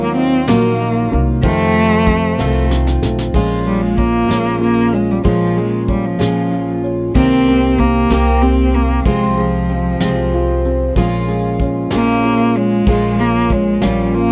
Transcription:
Already playing: D#2 D#3 F#3 A#3 D#4 F4
0.02 A#3
0.16 C4 D#4, closed hi-hat
0.48 A#1 D#3 F#3 A#3 D#4 F4, snare, closed hi-hat
0.80 D#4, closed hi-hat
1.11 C2 A#3, closed hi-hat
1.42 F2 C3 D#3 A3 C4 F4, kick, closed hi-hat
1.74 A3, closed hi-hat
2.06 C4, kick, closed hi-hat
2.38 C2 F2 D#3 A3 C4 F4, snare
2.70 C4, snare
2.87 snare
3.02 B1 A3, snare
3.19 snare
3.34 A#1 A#2 F3 G#3 C#4 F4, kick, crash
3.67 G3 G#3, closed hi-hat
3.81 G#3
3.97 A#3 C#4, kick, closed hi-hat
4.29 A#1 A#2 F3 G#3 C#4 F4, snare, closed hi-hat
4.61 A#3 F4, closed hi-hat
4.93 G#3 C#4, closed hi-hat
5.11 G3
5.24 A#1 A#2 F3 G#3 C#4 F4, kick, closed hi-hat
5.57 G#3, closed hi-hat
5.88 G3 C#4, kick, closed hi-hat
6.04 F3
6.19 A#1 A#2 F3 G#3 C#4 F4, snare, closed hi-hat
6.51 F4, closed hi-hat
6.84 C#4, closed hi-hat
7.15 C2 C3 D#3 A#3 C4 G4, kick, closed hi-hat
7.47 A#3, closed hi-hat
7.78 A#3 C4, kick, closed hi-hat
8.10 C2 C3 D#3 A#3 C4 G4, snare, closed hi-hat
8.42 C4 G4, closed hi-hat
8.74 A#3 C4, closed hi-hat
9.05 C2 C3 F3 G#3 C4 F4, kick, closed hi-hat
9.36 F3 G#3, closed hi-hat
9.69 C4, closed hi-hat
10.00 C2 C3 F3 G#3 C4 F4, snare, closed hi-hat
10.32 F4, closed hi-hat
10.64 C4, closed hi-hat
10.96 A#1 A#2 F3 G#3 C#4 F4, kick, closed hi-hat
11.27 G#3, closed hi-hat
11.59 C#4, kick, closed hi-hat
11.91 A#1 A#2 F3 G#3 A#3 C#4 F4, snare, closed hi-hat
12.23 F4, closed hi-hat
12.55 G#3 C#4, closed hi-hat
12.86 A#1 A#2 F3 G#3 C#4 F4, kick, closed hi-hat
13.19 G#3 A#3, closed hi-hat
13.50 G#3 C#4, kick, closed hi-hat
13.82 A#1 A#2 F3 G3 C#4 F4, snare, closed hi-hat
14.14 A#3 F4, closed hi-hat

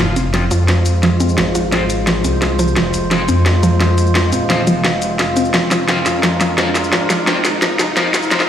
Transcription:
0.00 F1 G#3 F4 C5, riser
0.16 C4, closed hi-hat, shaker
0.33 F3 C4 F4, snare, closed hi-hat
0.51 F2 F3, closed hi-hat, shaker
0.68 F3, snare, closed hi-hat
0.86 closed hi-hat, shaker
1.03 F3, snare, closed hi-hat
1.20 C4, closed hi-hat, shaker
1.29 shaker
1.38 G#1 F3, snare, closed hi-hat
1.55 F3, closed hi-hat, shaker
1.72 F3 C4 F4, snare, closed hi-hat
1.90 closed hi-hat, shaker
2.07 F3, snare, closed hi-hat
2.24 C2 C4, closed hi-hat, shaker
2.42 F3, snare, closed hi-hat
2.59 F3, closed hi-hat, shaker
2.68 shaker
2.76 F1 F3, snare, closed hi-hat
2.94 closed hi-hat, shaker
3.11 F3 C4 F4, snare, closed hi-hat
3.28 F2 C4, closed hi-hat, shaker
3.46 F3, snare, closed hi-hat
3.63 F3, closed hi-hat, shaker
3.80 F3, snare, closed hi-hat
3.98 closed hi-hat, shaker
4.07 shaker
4.15 F2 F3, snare, closed hi-hat
4.32 D#1 C4, closed hi-hat, shaker
4.50 F3 C4 F4, snare, closed hi-hat
4.67 F1 F3, closed hi-hat, shaker
4.84 F3, snare, closed hi-hat
5.02 closed hi-hat, shaker
5.19 F3, snare, closed hi-hat
5.37 C4, closed hi-hat, shaker
5.45 shaker
5.54 F1 F3 A#4, snare, closed hi-hat
5.71 F3, snare, closed hi-hat, shaker
5.88 F3 C4 F4, snare, closed hi-hat
6.06 F2, snare, closed hi-hat, shaker
6.23 F3, snare, closed hi-hat
6.41 F3, snare, closed hi-hat, shaker
6.58 F3 C4 F4, snare, closed hi-hat
6.75 snare, closed hi-hat, shaker
6.84 shaker
6.93 G#1 F3, snare, closed hi-hat
7.10 F3, snare, closed hi-hat, shaker
7.27 F3 C4 F4, snare, closed hi-hat
7.45 snare, closed hi-hat, shaker
7.62 F3, snare, closed hi-hat
7.79 C2 F3, snare, closed hi-hat, shaker
7.96 F3 C4 F4, snare, closed hi-hat
8.14 snare, closed hi-hat, shaker
8.23 shaker
8.31 F1 F3 C4 F4, snare, closed hi-hat
8.40 snare

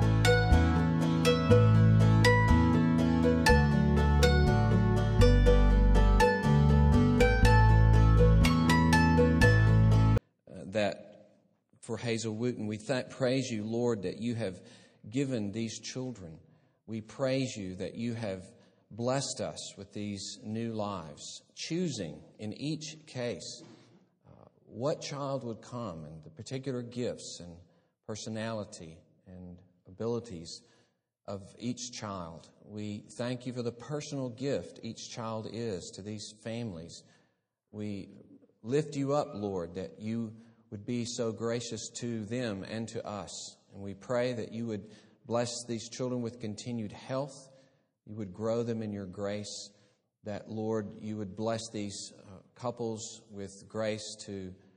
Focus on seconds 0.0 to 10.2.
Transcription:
Already playing: A1 A2 E3
0.02 E3 A3 C#4 E4 A4
0.25 E3 E4 B4 F#5
0.29 A3 C#4
0.51 E2 A2 E3 A3 C#4 E4
0.74 E3 E4 A4
0.79 A3 C#4
1.01 E3 A3 C#4 E4
1.25 A3 C#4 E4 B4 E5
1.50 A1 A2 E3 A3 C#4 E4 B4
1.73 E3 A3 C#4 E4
2.00 E3 A3 C#4 E4 A4
2.24 E3 A3 C#4 E4 B4 B5
2.48 E2 A2 E3 A3 C#4 E4
2.73 E3 A3 C#4 E4 A4
2.98 E3 A3 C#4 E4
3.23 A3 C#4 E4 B4
3.46 D2 D3 A3 D4 F#4 B4 A5
3.71 F#3 A3 D4 F#4
3.96 D3 A3 D4 F#4 A4
4.22 F#3 A3 D4 F#4 B4 F#5
4.46 A1 D3 A3 D4 F#4
4.71 F#3 A3 D4 F#4 A4
4.96 D3 A3 D4 F#4
5.19 G1 G2 D4 A4 B4 D5
5.24 B3
5.46 G3 B3 D4 A4 B4
5.70 A3 B3 D4 A4
5.95 G3 B3 D4 A4
6.20 B3 D4 A4 B4 A5
6.43 D2 G3 B3 D4 A4
6.69 A3 B3 D4 A4
6.92 G1 G3 B3 D4 A4
7.18 A1 G2 B3 D4 A4 B4 G5
7.43 A1 A2 E3 A3 C#4 A4 B4 A5
7.69 E3 A3 C#4 A4
7.93 E3 A3 C#4 A4
8.17 E3 A3 C#4 A4 B4
8.41 E2 A2 E3 A3 C#4 E4 C#6
8.45 A4
8.67 E3 A3 C#4 A4 B5
8.93 E3 A3 C#4 A4 A5
9.17 A3 C#4 E4 A4 B4
9.41 A1 A2 E3 A3 C#4 A4 B4 A5
9.67 E3 A3 C#4 A4
9.91 E3 A3 C#4 A4

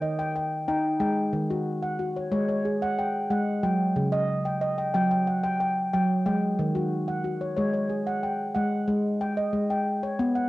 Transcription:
Already playing: D#3 G5
0.02 D#5
0.19 G5
0.36 G5
0.68 D#4 G5
1.00 G#3 G5
1.33 D#3
1.50 F#4
1.83 F#5
1.99 F#4
2.16 C#5
2.32 G#3 C#5
2.49 C#5
2.65 G#4
2.82 F#5
2.99 G5
3.30 G#3 F#5
3.63 F#3 G5
3.96 C#3
4.12 D#5
4.45 G5
4.61 D#5
4.78 G5
4.94 F#3 G5
5.11 G5
5.27 F#5
5.43 G5
5.60 G5
5.93 F#3 G5
6.26 G#3 G5
6.59 D#3
6.75 F#4
7.08 F#5
7.24 F#4
7.41 C#5
7.57 G#3 C#5
7.74 C#5
7.89 G#4
8.07 F#5
8.23 G5
8.55 G#3 F#5
8.88 G#3
9.21 G5
9.37 D#5
9.53 G#3
9.70 G5
10.03 C#5
10.19 B3
10.35 F#5

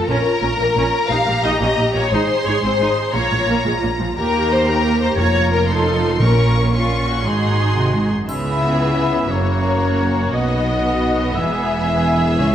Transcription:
Already playing: F4
0.07 A#1 A#2 C#4 A#4 A#5
0.41 A#1 A#2 C#4
0.58 A#1 A#2 A#3
0.75 A#1 A#2 C#4
1.09 A#1 A#2 D#4 G4 F5
1.25 A#1 A#2 A#3
1.42 A#1 A#2 D#4 D#5
1.60 A#1 A#2 C#4 D#5
1.77 A#1 A#2 D#4
1.94 A#1 A#2 A#3 C#5
2.10 G#1 G#2 D#4 G#4 C5 C6
2.45 G#1 G#2 D#4 C#5
2.61 G#1 G#2 C4 C5
2.78 G#1 G#2 D#4
3.13 A#1 A#2 A#3 F4 C#5 A#5
3.31 A#1 A#2 F3
3.46 A#1 A#2 A#3
3.64 A#1 A#2 G#3
3.81 A#1 A#2 A#3
3.99 A#1 A#2 F3
4.16 D#2 A#3 G4 A#4 A#5
4.51 C5
4.67 A#3 G4 A#4 A#5
5.02 C5
5.17 F1 F2 A#3 F4 C#5 A#5
5.52 A#4
5.69 D#4 F4 A4 C6
6.20 A#1 A#2 C#4 F4 A#4 C#6
6.73 C#4 F4 C#6
7.08 F#4
7.24 G#1 G#2 D#4 F#4 G#4 C6
7.76 C3
7.94 G#2
8.10 F#2
8.27 C#2 C#3 B3 E4 G#4 E5 B5, triangle
9.31 F#1 F#2 A#3 C#4 F#4 C#5 A#5
10.34 B1 B2 F#3 B3 D#4 D#5 F#5
11.36 E1 E2 G#3 E4 G#4 E5 G#5
12.39 C#2 C#3 C#4

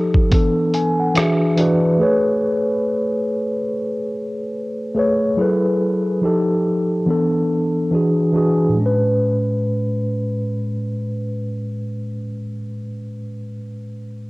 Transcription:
Already playing: F3 D#4 G4 A4
0.14 kick
0.30 E3 B3 D4, kick, closed hi-hat
0.34 A4
0.74 G#5, closed hi-hat
1.00 F#5
1.14 E3 D4 F#4 E5, cross-stick, closed hi-hat
1.18 G#4
1.56 E3 D4 F#4 D5, closed hi-hat
1.61 B4
1.99 A3 G#4 B4
2.03 C#5
4.95 A3 G#4 B4
4.99 C#5
5.37 F#3 E4 G#4 A4
5.41 B4
6.22 F3 D#4 G4
6.26 A4
7.06 E3 B3 D4
7.10 A4
7.90 E3 D4 F#4
7.95 G#4
8.32 E3 D4 F#4
8.37 G#4
8.68 A2
8.74 G#3
8.80 C#4
8.86 B4

